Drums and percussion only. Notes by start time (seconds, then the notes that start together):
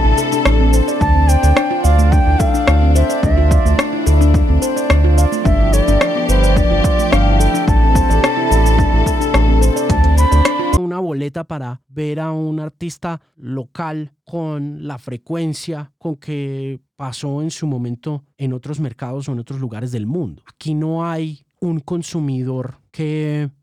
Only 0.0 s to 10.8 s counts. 0.18 shaker
0.32 shaker
0.45 cross-stick, shaker
0.73 shaker
0.88 shaker
1.01 kick, shaker
1.29 shaker
1.44 shaker
1.57 cross-stick, shaker
1.84 shaker
1.99 shaker
2.12 kick, shaker
2.40 kick, shaker
2.55 shaker
2.67 cross-stick, shaker
2.96 shaker
3.10 shaker
3.23 kick, shaker
3.51 kick, shaker
3.66 shaker
3.79 cross-stick, shaker
4.07 shaker
4.21 shaker
4.34 kick, shaker
4.62 shaker
4.77 shaker
4.90 cross-stick, shaker
5.18 shaker
5.33 shaker
5.45 kick, shaker
5.73 shaker
5.88 shaker
6.01 cross-stick, shaker
6.29 shaker
6.44 shaker
6.57 kick, shaker
6.84 kick, shaker
6.99 shaker
7.13 cross-stick, shaker
7.41 shaker
7.55 shaker
7.68 kick, shaker
7.95 kick, shaker
8.11 shaker
8.24 cross-stick, shaker
8.52 shaker
8.66 shaker
8.79 kick, shaker
9.06 kick, shaker
9.21 shaker
9.34 cross-stick, shaker
9.63 shaker
9.77 shaker
9.90 kick, closed hi-hat, shaker
10.04 closed hi-hat
10.18 shaker
10.32 shaker
10.45 cross-stick, closed hi-hat, shaker
10.73 shaker